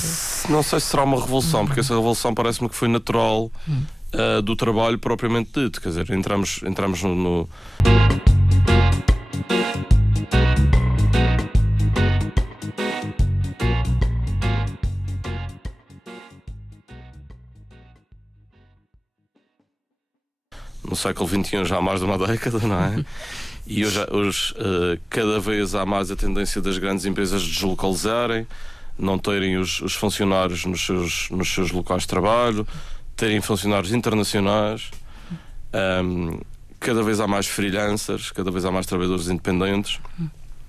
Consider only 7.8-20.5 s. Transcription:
7.85 fingered electric bass G#1, tonewheel organ F#3 A#3 F4, clean electric guitar A#3 C#4 F4, closed hi-hat
8.09 tonewheel organ F#2 C#3, cross-stick, closed hi-hat
8.27 fingered electric bass F#1, kick, closed hi-hat
8.51 tonewheel organ F#2 C#3, closed hi-hat
8.67 fingered electric bass F1, tonewheel organ F#3 A#3 F4, clean electric guitar A#3 C#4 F4, closed hi-hat
8.92 tonewheel organ F#2 C#3, muted clean electric guitar stroke, closed hi-hat
9.08 kick, cross-stick, closed hi-hat
9.33 tonewheel organ F#2 C#3, closed hi-hat
9.49 tonewheel organ F#3 A#3 F4, clean electric guitar A#3 C#4 F4, open hi-hat
9.74 tonewheel organ F#2 C#3, closed hi-hat
9.91 fingered electric bass G#1, kick, closed hi-hat
10.16 tonewheel organ G#2 D#3, closed hi-hat
10.31 fingered electric bass B1, tonewheel organ G#3 B3 F#4, clean electric guitar B3 D#4 F#4, closed hi-hat
10.56 fingered electric bass C#2, tonewheel organ G#2 D#3, closed hi-hat
10.73 fingered electric bass B1, kick, cross-stick, closed hi-hat
10.98 fingered electric bass G#1, tonewheel organ G#2 D#3, closed hi-hat
11.13 fingered electric bass A#1, tonewheel organ G#3 B3 F#4, clean electric guitar B3 D#4 F#4, closed hi-hat
11.38 tonewheel organ G#2 D#3, cross-stick, closed hi-hat
11.55 fingered electric bass G#1, kick, closed hi-hat
11.79 tonewheel organ G#2 D#3, closed hi-hat
11.96 fingered electric bass F#1, tonewheel organ G#3 B3 F#4, clean electric guitar B3 D#4 F#4, cross-stick, closed hi-hat
12.21 tonewheel organ G#2 D#3, muted clean electric guitar stroke, closed hi-hat
12.37 kick, cross-stick, closed hi-hat
12.62 tonewheel organ G#2 D#3, closed hi-hat
12.78 tonewheel organ G#3 B3 F#4, clean electric guitar B3 D#4 F#4, open hi-hat
13.02 tonewheel organ G#2 D#3, closed hi-hat
13.19 fingered electric bass F#1, kick, closed hi-hat
13.44 tonewheel organ F#2 C#3, closed hi-hat
13.60 fingered electric bass A#1, tonewheel organ F#3 A#3 F4, clean electric guitar A#3 C#4 F4, closed hi-hat
13.85 fingered electric bass B1, tonewheel organ F#2 C#3, closed hi-hat
14.01 fingered electric bass A#1, kick, cross-stick, closed hi-hat
14.26 fingered electric bass F#1, tonewheel organ F#2 C#3, closed hi-hat
14.42 fingered electric bass G#1, tonewheel organ F#3 A#3 F4, clean electric guitar A#3 C#4 F4, closed hi-hat
14.67 tonewheel organ F#2 C#3, closed hi-hat
14.83 fingered electric bass F#1, kick, closed hi-hat
15.08 tonewheel organ F#2 C#3, closed hi-hat
15.24 fingered electric bass F1, tonewheel organ F#3 A#3 F4, clean electric guitar A#3 C#4 F4, cross-stick, closed hi-hat
15.49 tonewheel organ F#2 C#3, closed hi-hat
15.65 kick, cross-stick, closed hi-hat
15.89 tonewheel organ F#2 C#3, closed hi-hat
16.06 tonewheel organ F#3 A#3 F4, clean electric guitar A#3 C#4 F4, open hi-hat
16.30 tonewheel organ F#2 C#3, closed hi-hat
16.48 fingered electric bass G#1, kick, closed hi-hat
16.72 tonewheel organ G#2 D#3, closed hi-hat
16.88 fingered electric bass B1, tonewheel organ G#3 B3 F#4, clean electric guitar B3 D#4 F#4, closed hi-hat
17.13 fingered electric bass C#2, tonewheel organ G#2 D#3, closed hi-hat
17.30 fingered electric bass B1, kick, cross-stick, closed hi-hat
17.55 fingered electric bass G#1, tonewheel organ G#2 D#3, closed hi-hat
17.70 fingered electric bass A#1, tonewheel organ G#3 B3 F#4, clean electric guitar B3 D#4 F#4, closed hi-hat
17.95 tonewheel organ G#2 D#3, cross-stick, closed hi-hat
18.12 fingered electric bass G#1, kick
18.36 tonewheel organ G#2 D#3
18.52 fingered electric bass F#1, tonewheel organ G#3 B3 F#4, clean electric guitar B3 D#4 F#4
18.77 tonewheel organ G#2 D#3, muted clean electric guitar stroke
18.94 kick
19.18 tonewheel organ G#2 D#3
19.34 tonewheel organ G#3 B3 F#4, clean electric guitar B3 D#4 F#4, snare
19.59 tonewheel organ G#2 D#3, snare

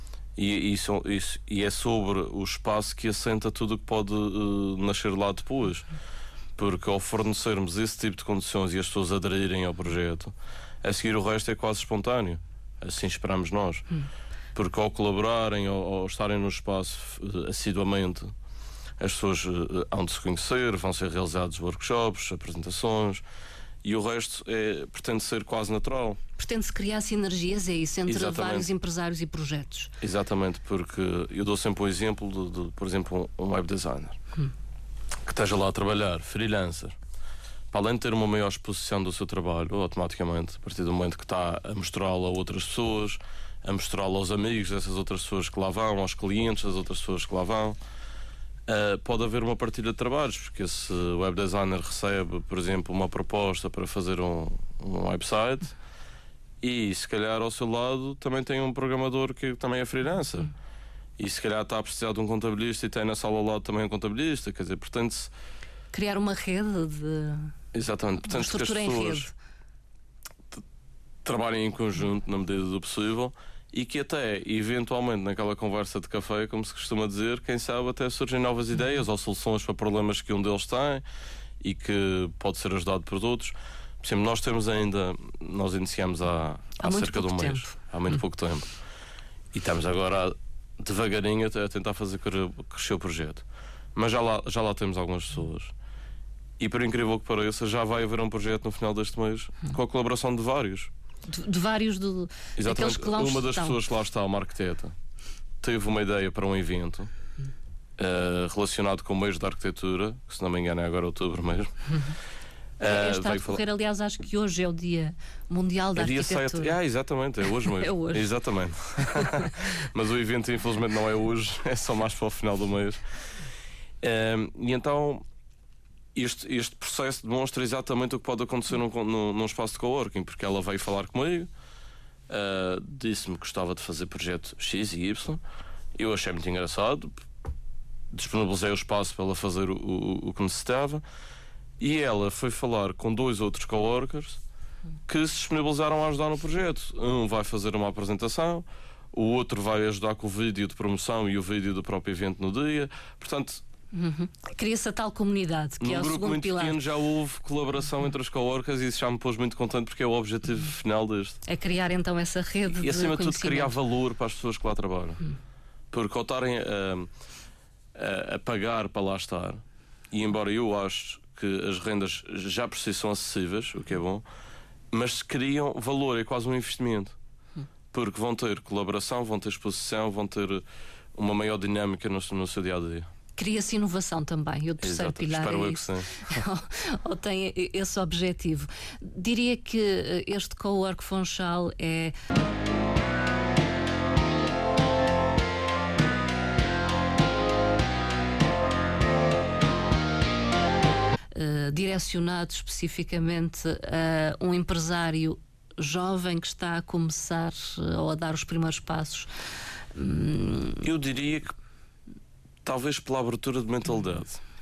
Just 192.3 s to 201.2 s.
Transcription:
192.35 fingered electric bass G#1, overdriven electric guitar G#2 G#3, harmonium D#5, snare, ride
192.66 harmonium F3 A3 D5, ride
192.95 fingered electric bass B1, overdriven electric guitar B2 B3, kick, ride
193.27 ride
193.55 fingered electric bass F1, overdriven electric guitar F2 F3, snare, ride
193.87 ride
194.16 fingered electric bass D#2, overdriven electric guitar D#3 D#4, harmonium F3 A3 C4 D#5, kick, ride
194.46 fingered electric bass F1, overdriven electric guitar F2, harmonium F3 A3 C4 F5, ride
194.77 fingered electric bass F1, overdriven electric guitar F2 F3, harmonium G5, snare, ride
194.97 harmonium A5
195.07 fingered electric bass F1, overdriven electric guitar F2, ride
195.17 harmonium A#5
195.36 fingered electric bass F2, overdriven electric guitar F3 F4, harmonium A#4, kick, ride
195.56 harmonium C5
195.68 ride
195.75 harmonium D5
195.96 fingered electric bass B1, overdriven electric guitar B2 B3, harmonium D#5, snare, ride
196.28 harmonium F5, ride
196.58 fingered electric bass F1, overdriven electric guitar F2 F3, kick, ride
196.87 harmonium F3 C4, ride
197.18 fingered electric bass G#1, overdriven electric guitar G#2 G#3, harmonium F5, snare, ride
197.38 harmonium D#5
197.49 ride
197.57 harmonium F5
197.78 fingered electric bass B1, overdriven electric guitar B2 B3, harmonium G5, kick, ride
198.10 ride
198.17 harmonium F5
198.38 fingered electric bass F1, overdriven electric guitar F2 F3, harmonium F3 A3 C4, snare, ride
198.61 harmonium D#5
198.71 ride
199.00 fingered electric bass D#2, overdriven electric guitar D#3 D#4, harmonium F3 A3 C4 D5, kick, ride
199.31 fingered electric bass F1, overdriven electric guitar F2, harmonium D#5, ride
199.61 fingered electric bass F1, overdriven electric guitar F2 F3, snare, ride
199.92 fingered electric bass D#2, overdriven electric guitar D#3 D#4, harmonium F5, kick, ride
200.22 fingered electric bass A#1, overdriven electric guitar A#2 A#3, harmonium D#5, kick, ride
200.44 harmonium D5
200.52 fingered electric bass F1, overdriven electric guitar F2 F3, transistor combo organ F4, ride
200.62 harmonium C5
200.67 transistor combo organ G4
200.82 fingered electric bass G#1, overdriven electric guitar G#2 G#3, snare, ride
201.12 fingered electric bass D#2, overdriven electric guitar D#3 D#4, transistor combo organ A#4, high tom

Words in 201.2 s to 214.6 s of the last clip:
eh, direcionado especificamente a um empresário jovem que está a começar eh, ou a dar os primeiros passos. Eu diria que talvez pela abertura de mentalidade